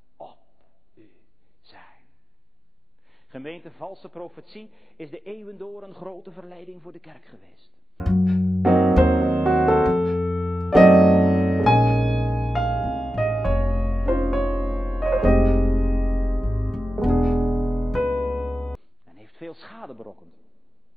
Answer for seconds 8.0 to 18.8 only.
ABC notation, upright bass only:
X:1
M:4/4
L:1/8
Q:"Swing" 1/4=67
K:Fphr
V:1 name="Upright bass" clef=bass
G,,2 E,,2 F,,2 G,,2 | B,,,2- (3B,,, C,, =A,,, F,,,4 | F,,,2- (3F,,, A,,, F,,, =E,,,2 D,,2 |]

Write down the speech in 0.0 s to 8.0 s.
op u zijn. Gemeente valse profetie is de eeuwen door een grote verleiding voor de kerk geweest.